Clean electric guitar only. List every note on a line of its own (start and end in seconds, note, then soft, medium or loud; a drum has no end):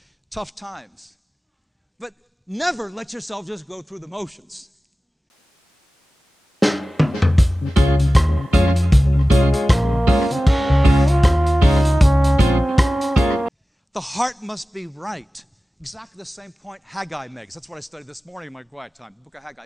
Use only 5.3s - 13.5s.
7.76 7.94 G#3 medium
7.76 7.95 C#4 medium
7.76 7.95 F4 loud
8.53 8.71 G#3 medium
8.53 8.72 C#4 medium
8.53 8.72 F4 loud
8.76 muted clean electric guitar stroke soft
9.30 9.48 G#3 medium
9.30 9.49 C#4 medium
9.30 9.49 F4 medium
10.07 10.25 G#3 medium
10.07 10.26 C#4 medium
10.07 10.26 F4 loud
10.30 muted clean electric guitar stroke soft
10.85 11.03 G#3 medium
10.85 11.03 C#4 medium
10.85 11.03 F4 medium
11.62 11.80 G#3 medium
11.62 11.80 C#4 medium
11.62 11.80 F4 medium
11.85 muted clean electric guitar stroke soft
12.39 12.57 G#3 medium
12.39 12.57 C#4 medium
12.39 12.58 F4 loud
13.16 13.34 G#3 medium
13.16 13.34 C#4 medium
13.16 13.35 F4 loud
13.40 muted clean electric guitar stroke soft